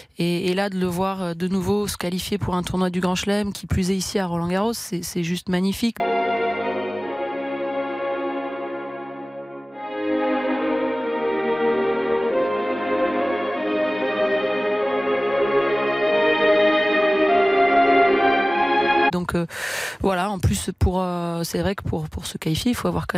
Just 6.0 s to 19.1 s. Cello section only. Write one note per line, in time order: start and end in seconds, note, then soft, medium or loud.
6.00 7.07 G#2 medium
7.05 9.54 C#3 soft
11.03 12.30 G4 medium
12.34 13.60 F4 medium
13.59 14.00 D#4 medium
14.00 14.42 G4 medium
14.41 16.09 G#4 medium
16.09 16.50 A#4 medium
16.49 16.90 G#4 medium
16.89 18.51 G4 medium
18.51 19.10 F4 medium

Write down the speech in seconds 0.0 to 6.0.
Et, et là, de le voir euh, de nouveau se qualifier pour un tournoi du Grand Chelem, qui plus est ici à Roland Garros, c'est juste magnifique.